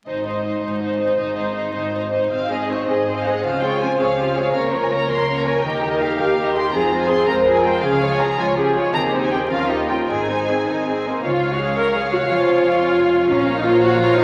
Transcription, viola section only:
\new Staff \with { instrumentName = "Viola section" } { \time 6/8 \key aes \major \tempo 4. = 109 ees'8 ees'8 ees'8 ees'8 ees'8 ees'8 | ees'8 ees'8 ees'8 ees'8 ees'8 ees'8 | <c' ees'>8 <aes c'>8 <c' ees'>8 <aes c'>8 <c' ees'>8 <aes c'>8 | <f des'>8 <aes c'>8 <f des'>8 <aes c'>8 <f des'>8 <aes c'>8 |
<bes des'>8 <f bes>8 <bes des'>8 <f bes>8 <bes des'>8 <f bes>8 | <g ees'>8 <ees g'>8 <g ees'>8 <ees g'>8 <g ees'>8 <ees g'>8 | <f c'>8 aes8 <f c'>8 aes8 <f c'>8 aes8 | <f des'>8 <aes f'>8 <f des'>8 <aes f'>8 <f des'>8 <aes f'>8 |
<ees c'>8 <aes ees'>8 <ees c'>8 <f des'>8 <g bes>8 <f des'>8 | <ees c'>8 <aes ees'>8 <ees c'>8 ees'8 c'8 bes8 | \key des \major f'8. ges'16 aes'8 bes'8 aes'8 ges'8 | f'2. |
des'8. ees'16 f'8 ges'8 f'8 ees'8 | }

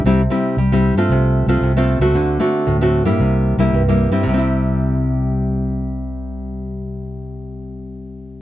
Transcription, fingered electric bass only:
\new Staff \with { instrumentName = "Fingered electric bass" } { \clef bass \time 4/4 \key c \major \tempo 4 = 114 c,8 r8 c,8. g,16 c,8. c,16 c,8. des,16 | d,8 r8 d,8. g,16 c,8. c,16 c,8. g,16 | c,1~ | c,1 | }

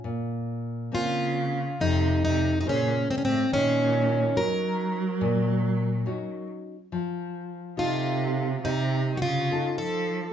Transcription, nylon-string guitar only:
\new Staff \with { instrumentName = "Nylon-string guitar" } { \time 4/4 \key bes \minor \tempo 4 = 70 bes,4 <bes c' des'>4 f,4 <des bes' c''>4 | ees4 <des' ees' ges'>4 bes,4 <des' ees' ges'>4 | f4 <ees' f' a'>4 c4 <ees' f' a'>4 | }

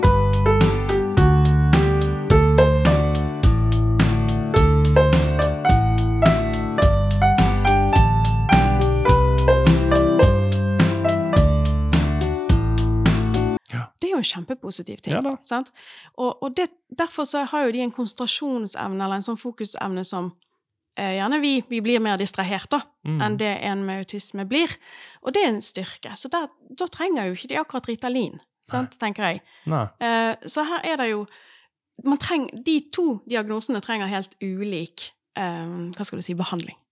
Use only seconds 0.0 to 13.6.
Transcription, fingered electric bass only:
\new Staff \with { instrumentName = "Fingered electric bass" } { \clef bass \time 4/4 \key d \mixolydian \tempo 4 = 106 g,,2 d,2 | d,2 a,,2 | d,2 a,,2 | g,,4 g,,4 a,,4 b,,4 |
c,2 g,2 | d,2 a,,2 | }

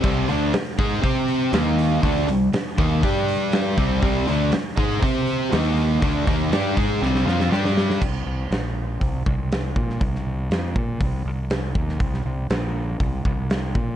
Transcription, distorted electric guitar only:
\new Staff \with { instrumentName = "Distorted electric guitar" } { \time 4/4 \key c \minor \tempo 4 = 120 <c g c'>8 <d a d'>8 r8 <aes ees' aes'>8 <c' g' c''>4 <ees bes ees'>4 | <d a d'>8 <c g>8 r8 <ees bes ees'>8 <g d' g'>4. <c g c'>8 | <c g c'>8 <d a d'>8 r8 <aes ees' aes'>8 <c' g' c''>4 <ees bes ees'>4 | <d a d'>8 <ees bes ees'>8 <g d' g'>8 <aes ees' aes'>8 <c g c'>8 <f c' f'>8 <g d' g'>4 |
r1 | r1 | r1 | }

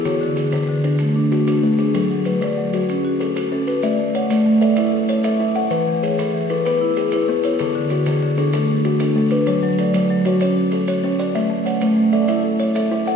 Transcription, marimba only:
\new Staff \with { instrumentName = "Marimba" } { \time 12/8 \key a \major \tempo 4. = 128 << { <gis' cis''>4 r8 b'4. r8 d'4. fis'4 | b'4 r8 d''4 gis'4 fis'4. a'4 | d''4 fis''8 d''4 d''4 a'4. e''4~ | e''8 r8 cis''8 a'4 a'4 e'4. b'4~ |
b'8 r8 b'8 gis'4 gis'4 d'4. a'4~ | a'8 r8 d''8 b'4 b'4 fis'4. cis''4~ | cis''8 r8 fis''4. d''4 a'4. e''4 | } \\ { e'8 d4 r8 d4 a4 r8 d'4 d'8~ | d'8 fis4 r8 fis4 cis'4 r8 fis'4 fis'8~ | fis'8 a4 r8 a4 e'4 r8 a'4 a'8~ | a'8 e4 r8 e4 b4 r8 e'4 e'8~ |
e'8 d4 r8 d4 a4 r8 d'4 d'8~ | d'8 fis4 r8 fis4 cis'4 r8 fis'4 fis'8~ | fis'8 a4 r8 a4 e'4 r8 a'4 a'8 | } >> }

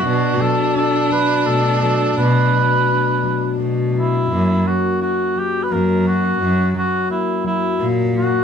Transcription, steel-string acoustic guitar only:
\new Staff \with { instrumentName = "Steel-string acoustic guitar" } { \clef bass \time 3/4 \key fis \phrygian \tempo 4 = 85 << { d'4 d'4 a4 | a'4 d'4 a4 | ais4 e'4 ais4 | e'4 ais4 ais4 | } \\ { b,8 fis4 fis4 fis8 | b,8 fis4 fis4 fis8 | fis,8 fis4 fis4 fis8 | fis,8 fis4 fis4 fis8 | } >> }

